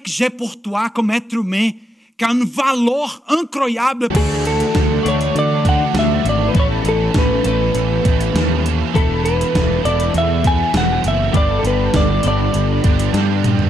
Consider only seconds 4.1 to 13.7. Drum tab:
CC |x---------------|----------------|----------------|----------------|
HH |x-xxx-xxx-x-x-x-|x-x-x-x-x-xxx-x-|x-xxx-xxx-x-x-x-|x-x-x-x-x-xxx-x-|
SD |----o-------o---|----o-------o---|----o-------o---|----o-------o---|
T2 |----------------|----------------|----------------|--------------o-|
FT |----------------|----------------|----------------|---------------o|
BD |o---o-----o-----|o---o-----o-----|o---o-----o-----|o---o-----o-----|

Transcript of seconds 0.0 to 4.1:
que j'ai pour toi comme être humain, qui a une valeur incroyable